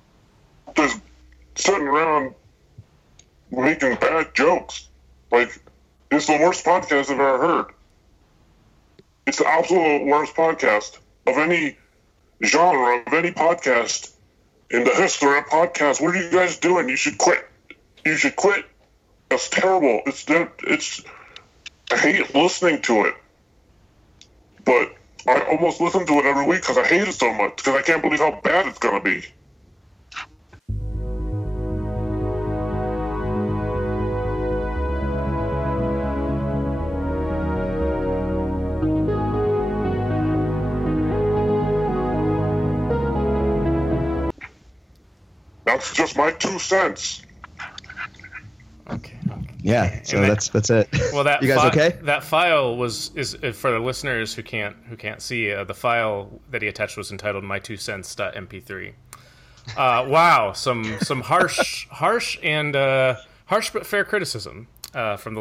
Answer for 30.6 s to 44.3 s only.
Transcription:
30.69 30.79 G#1 loud
30.69 34.72 G#3 medium
30.69 34.72 D#4 medium
30.69 34.72 F#4 medium
30.69 36.75 B4 medium
30.81 30.92 G#1 medium
30.94 31.04 G#1 medium
31.07 31.17 G#1 medium
31.19 31.30 G#1 loud
31.32 31.43 G#2 medium
31.45 31.55 G#1 medium
31.57 31.68 G#1 medium
31.70 31.81 F#1 medium
31.83 31.93 G#1 medium
31.96 32.06 G#1 medium
32.09 32.19 G#1 medium
32.21 32.32 G#1 loud
32.34 32.44 G#1 medium
32.47 32.57 G#1 medium
32.59 32.70 G#1 medium
32.72 32.83 G#1 loud
32.85 32.95 G#1 medium
32.98 33.08 G#1 medium
33.11 33.21 G#1 medium
33.23 33.33 G#1 medium
33.36 33.46 G#2 medium
33.49 33.59 G#1 medium
33.61 33.72 G#1 medium
33.74 33.84 F#1 medium
33.87 33.97 G#1 medium
33.99 34.10 G#1 medium
34.12 34.22 G#1 medium
34.25 34.35 G#1 loud
34.38 34.48 G#1 medium
34.50 34.60 G#1 medium
34.63 34.73 G#1 medium
34.76 34.86 C#2 loud
34.76 36.77 G#3 medium
34.76 38.78 C#4 medium
34.76 36.77 E4 medium
34.89 34.99 C#2 medium
35.01 35.11 C#2 medium
35.14 35.24 C#2 medium
35.26 35.37 C#2 loud
35.39 35.50 G#1 medium
35.52 35.62 C#2 medium
35.65 35.75 C#2 medium
35.78 35.88 B1 medium
35.90 36.00 C#2 medium
36.03 36.13 C#2 medium
36.16 36.26 C#2 medium
36.28 36.38 C#2 loud
36.41 36.51 C#2 medium
36.53 36.64 C#2 medium
36.66 36.76 C#2 medium
36.79 36.89 D#1 loud
36.79 38.80 F#3 medium
36.79 38.80 D#4 medium
36.79 38.80 A#4 medium
36.92 37.02 D#1 medium
37.04 37.15 D#1 medium
37.17 37.27 D#1 medium
37.30 37.40 D#1 loud
37.42 37.53 D#2 medium
37.55 37.66 D#1 medium
37.68 37.78 D#1 medium
37.80 37.91 C#2 medium
37.93 38.04 D#1 medium
38.06 38.16 D#1 medium
38.19 38.29 D#1 medium
38.31 38.42 D#1 loud
38.44 38.54 D#1 medium
38.57 38.67 D#1 medium
38.69 38.80 D#1 medium
38.82 38.92 G#1 loud
38.82 42.85 D#3 medium
38.82 44.31 G#3 medium
38.82 44.31 B3 medium
38.82 39.06 D#4 loud
38.82 40.84 F#4 medium
38.95 39.05 G#1 medium
39.08 39.18 G#1 medium
39.08 39.32 G#4 loud
39.20 39.31 G#1 medium
39.33 39.43 G#1 loud
39.33 39.81 G#4 loud
39.46 39.56 G#2 medium
39.59 39.69 G#1 medium
39.71 39.82 G#1 medium
39.84 39.94 F#1 loud
39.84 40.08 F#4 loud
39.97 40.07 G#1 medium
40.09 40.20 G#1 medium
40.09 40.57 D#4 medium
40.22 40.32 G#1 medium
40.34 40.45 G#1 loud
40.47 40.58 G#1 medium
40.60 40.70 G#1 medium
40.73 40.83 G#1 medium
40.85 40.96 G#1 loud
40.85 41.13 D#4 medium
40.85 42.87 G#4 medium
40.98 41.09 G#1 medium
41.11 41.21 G#1 medium
41.11 41.36 G#4 loud
41.24 41.34 G#1 medium
41.36 41.47 G#1 loud
41.36 41.89 G#4 loud
41.49 41.59 G#2 medium
41.62 41.72 G#1 medium
41.75 41.85 G#1 medium
41.87 41.98 F#1 medium
41.87 42.15 F#4 loud
42.00 42.10 G#1 medium
42.13 42.23 G#1 medium
42.13 42.64 D#4 medium
42.25 42.36 G#1 medium
42.38 42.49 G#1 loud
42.51 42.61 G#1 medium
42.64 42.74 G#1 medium
42.77 42.87 G#1 medium
42.89 42.99 C#2 loud
42.89 44.31 C#3 medium
42.89 44.31 E4 medium
42.89 43.13 A#4 loud
43.02 43.12 C#2 medium
43.15 43.25 C#2 medium
43.15 43.62 G#4 loud
43.27 43.38 C#2 medium
43.40 43.50 C#2 loud
43.53 43.63 G#1 medium
43.65 43.76 C#2 medium
43.65 43.89 E4 medium
43.78 43.88 C#2 medium
43.91 44.01 B1 loud
43.91 44.31 E4 medium
44.03 44.14 C#2 medium
44.16 44.26 C#2 medium

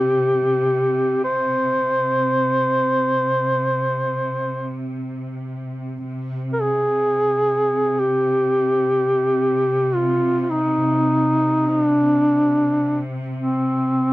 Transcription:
0.00 6.05 C3 soft
0.00 1.21 G4 medium
1.24 4.85 C5 medium
6.07 14.13 C3 soft
6.53 6.63 A#4 soft
6.61 8.01 G#4 medium
7.99 9.96 G4 medium
9.95 10.42 F4 medium
10.42 10.51 F4 soft
10.50 11.69 D#4 medium
11.69 11.82 D#4 medium
11.82 13.03 D4 medium
13.35 14.13 C4 medium

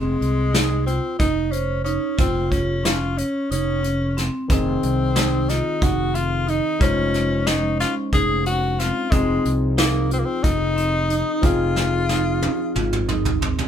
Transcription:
0.00 0.15 F1 medium
0.00 0.83 G#3 medium
0.00 0.43 C4 medium
0.21 0.98 C2 medium
0.21 closed hi-hat soft
0.53 0.81 D#4 medium
0.53 snare loud
0.53 closed hi-hat medium
0.86 1.18 C4 medium
0.86 1.14 F4 medium
0.86 closed hi-hat medium
1.19 1.97 F1 medium
1.19 1.47 D#4 medium
1.19 1.53 D#4 medium
1.19 kick medium
1.19 closed hi-hat medium
1.52 1.84 C#4 medium
1.52 1.80 C5 medium
1.52 closed hi-hat medium
1.84 2.16 C#4 medium
1.84 2.13 D#4 medium
1.84 closed hi-hat medium
2.18 3.22 F1 medium
2.18 2.53 C4 medium
2.18 2.73 F4 medium
2.18 kick loud
2.18 closed hi-hat medium
2.52 2.87 C#4 medium
2.52 kick medium
2.52 closed hi-hat medium
2.84 3.11 C#4 medium
2.84 3.19 F4 medium
2.84 snare loud
2.84 closed hi-hat medium
3.17 3.45 C#4 medium
3.17 3.51 C#4 medium
3.17 closed hi-hat medium
3.51 4.28 F1 medium
3.51 4.21 C#4 medium
3.51 3.78 D#4 medium
3.51 closed hi-hat medium
3.83 4.11 C#4 medium
3.83 closed hi-hat medium
4.17 4.44 C4 medium
4.17 snare soft
4.17 closed hi-hat medium
4.48 4.76 F1 medium
4.48 6.76 D#3 medium
4.48 6.76 C4 medium
4.48 5.04 C4 medium
4.48 5.51 C4 medium
4.48 6.77 D#4 medium
4.48 6.78 G#4 medium
4.48 kick loud
4.48 closed hi-hat medium
4.83 5.60 C2 medium
4.83 closed hi-hat medium
5.15 5.43 D#4 medium
5.15 snare loud
5.15 closed hi-hat medium
5.49 5.85 D#4 medium
5.49 5.76 F4 medium
5.49 snare soft
5.49 closed hi-hat medium
5.81 6.59 F1 medium
5.81 6.09 D#4 medium
5.81 6.17 F#4 medium
5.81 kick loud
5.81 closed hi-hat medium
6.14 6.41 C4 medium
6.14 6.51 F4 medium
6.14 closed hi-hat medium
6.47 6.74 D#4 medium
6.47 6.81 D#4 medium
6.47 closed hi-hat medium
6.79 7.84 F1 medium
6.79 9.07 G#3 medium
6.79 9.08 C#4 medium
6.79 7.48 C#4 loud
6.79 9.08 D#4 medium
6.79 7.35 F4 medium
6.79 kick loud
6.79 closed hi-hat medium
6.84 9.09 C5 medium
7.14 snare soft
7.14 closed hi-hat medium
7.47 7.74 C#4 medium
7.47 7.80 D#4 medium
7.47 snare loud
7.47 closed hi-hat medium
7.80 8.07 C#4 medium
7.80 7.95 F4 medium
7.80 snare soft
7.80 closed hi-hat medium
8.13 8.90 F1 medium
8.13 8.40 D#4 medium
8.13 8.44 G#4 loud
8.13 kick medium
8.13 closed hi-hat medium
8.45 8.72 C#4 medium
8.45 8.82 F#4 loud
8.45 closed hi-hat medium
8.79 9.06 C4 medium
8.79 9.13 F4 medium
8.79 snare soft
8.79 closed hi-hat medium
9.12 9.37 F1 medium
9.12 11.39 F3 medium
9.12 9.51 G#3 medium
9.12 9.66 C4 medium
9.12 11.40 C4 medium
9.12 11.40 D#4 medium
9.12 11.41 G#4 medium
9.12 kick loud
9.12 closed hi-hat medium
9.45 10.22 C2 medium
9.45 closed hi-hat medium
9.78 10.09 A#3 medium
9.78 10.05 D#4 medium
9.78 snare loud
9.78 closed hi-hat medium
10.10 10.21 C4 medium
10.10 10.38 F4 medium
10.10 closed hi-hat medium
10.19 10.27 A#3 medium
10.25 10.45 C4 medium
10.43 11.21 F1 medium
10.43 11.47 D#4 loud
10.43 10.71 D#4 medium
10.43 kick loud
10.43 closed hi-hat medium
10.76 11.04 C4 medium
10.76 closed hi-hat medium
11.09 11.37 D#4 medium
11.09 closed hi-hat medium
11.41 12.46 F1 medium
11.41 13.67 F3 medium
11.41 13.67 C4 medium
11.41 13.67 D#4 medium
11.41 11.97 F4 medium
11.41 kick loud
11.41 closed hi-hat medium
11.45 13.10 F4 loud
11.45 13.67 G#4 medium
11.76 snare medium
12.09 12.36 D#4 medium
12.09 snare medium
12.42 12.70 D#4 medium
12.42 high tom medium
12.75 13.53 G#1 medium
12.75 13.03 F4 medium
12.75 mid tom medium
12.93 mid tom medium
13.08 13.36 D#4 medium
13.08 mid tom medium
13.25 floor tom medium
13.41 13.67 C4 medium
13.41 floor tom medium
13.59 floor tom medium

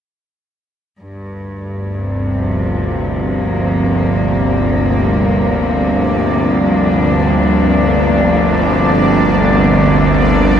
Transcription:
1.00 10.60 G1 medium
1.00 10.60 D2 medium
1.00 10.60 G2 medium
1.00 10.60 D5 medium
1.92 10.60 C3 medium
2.34 10.60 F3 medium
3.32 10.60 A#3 medium
6.63 10.60 D4 medium

